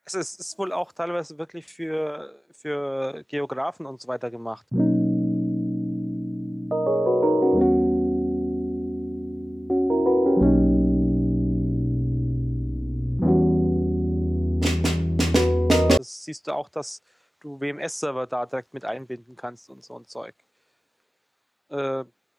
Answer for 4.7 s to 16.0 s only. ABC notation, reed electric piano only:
X:1
M:4/4
L:1/16
Q:"Swing 16ths" 1/4=85
K:B
V:1 name="Reed electric piano"
z8 z3 [Ad] [Gc] [FB] [DA] [CF]- | [CF] z8 z3 [CF] [EA] [FB] [C=G]- | [C=G] z12 z3 | z12 [FB]2 [Ad] [=Gc] |]
V:2 name="Reed electric piano"
[B,,F,A,CD]12- [B,,F,A,CD]2 z2 | [E,,=G,B,CF]12- [E,,G,B,CF]2 z2 | [F,A,CD]16 | [F,=G,B,CF]16 |]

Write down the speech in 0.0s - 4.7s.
Also es ist wohl auch teilweise wirklich für, für Geografen und so weiter gemacht.